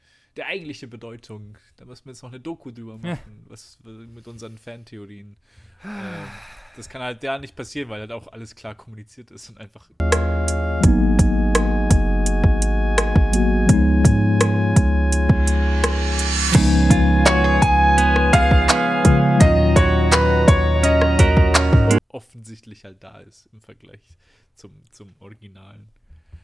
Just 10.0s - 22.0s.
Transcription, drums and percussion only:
10.12 cross-stick loud
10.12 closed hi-hat medium
10.48 closed hi-hat medium
10.83 kick loud
10.83 closed hi-hat medium
11.19 kick medium
11.19 closed hi-hat medium
11.55 cross-stick loud
11.55 closed hi-hat medium
11.91 kick loud
11.91 closed hi-hat medium
12.26 closed hi-hat medium
12.44 kick medium
12.62 closed hi-hat medium
12.98 cross-stick loud
12.98 closed hi-hat medium
13.16 kick medium
13.33 closed hi-hat medium
13.69 kick loud
13.69 closed hi-hat medium
14.05 kick medium
14.05 closed hi-hat medium
14.41 cross-stick loud
14.41 closed hi-hat medium
14.76 kick medium
14.76 closed hi-hat medium
15.12 closed hi-hat medium
15.29 kick medium
15.47 closed hi-hat medium
15.84 cross-stick loud
15.84 closed hi-hat medium
16.19 closed hi-hat medium
16.55 kick loud
16.55 closed hi-hat medium
16.55 crash loud
16.90 kick loud
16.90 closed hi-hat medium
17.26 clap loud
17.26 closed hi-hat medium
17.62 kick loud
17.62 closed hi-hat medium
17.98 closed hi-hat medium
18.16 cross-stick medium
18.33 kick loud
18.33 closed hi-hat medium
18.51 kick medium
18.69 clap loud
18.69 closed hi-hat medium
19.05 kick loud
19.05 closed hi-hat medium
19.41 kick loud
19.41 closed hi-hat medium
19.76 kick loud
19.76 closed hi-hat medium
20.12 clap loud
20.12 closed hi-hat medium
20.48 kick loud
20.48 closed hi-hat medium
20.84 closed hi-hat medium
21.01 cross-stick medium
21.19 kick medium
21.19 closed hi-hat medium
21.37 kick loud
21.55 clap loud
21.55 closed hi-hat medium
21.73 kick loud
21.91 closed hi-hat medium

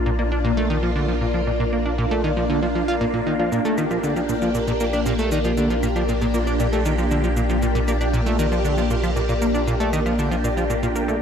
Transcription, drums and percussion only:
3.52 shaker medium
3.65 shaker soft
3.78 claves medium
3.78 shaker medium
3.91 claves soft
3.91 shaker soft
4.04 shaker medium
4.16 shaker soft
4.29 shaker medium
4.42 shaker soft
4.55 shaker medium
4.68 shaker soft
4.80 shaker medium
4.93 claves medium
4.93 shaker soft
5.06 shaker medium
5.19 shaker soft
5.32 shaker medium
5.45 shaker soft
5.57 shaker medium
5.70 shaker soft
5.83 claves medium
5.83 shaker medium
5.96 claves medium
5.96 shaker soft
6.09 shaker medium
6.21 shaker soft
6.34 shaker medium
6.47 shaker soft
6.60 shaker medium
6.73 shaker soft
6.85 shaker medium
6.98 shaker soft
7.11 shaker medium
7.24 shaker soft
7.37 shaker medium
7.50 shaker soft
7.62 shaker medium
7.75 shaker soft
7.88 claves medium
7.88 shaker medium
8.01 claves medium
8.01 shaker soft
8.14 shaker medium
8.26 shaker soft
8.39 shaker medium
8.52 shaker soft
8.65 shaker medium
8.78 shaker soft
8.91 shaker medium
9.04 claves medium
9.04 shaker soft
9.16 shaker medium
9.29 shaker soft
9.42 shaker medium
9.55 shaker soft
9.67 shaker medium
9.80 shaker soft
9.93 claves medium
9.93 shaker medium
10.06 claves medium
10.06 shaker soft
10.19 shaker medium
10.32 shaker soft
10.45 shaker medium
10.57 shaker soft
10.70 shaker medium
10.83 shaker soft
10.96 shaker medium
11.09 shaker soft

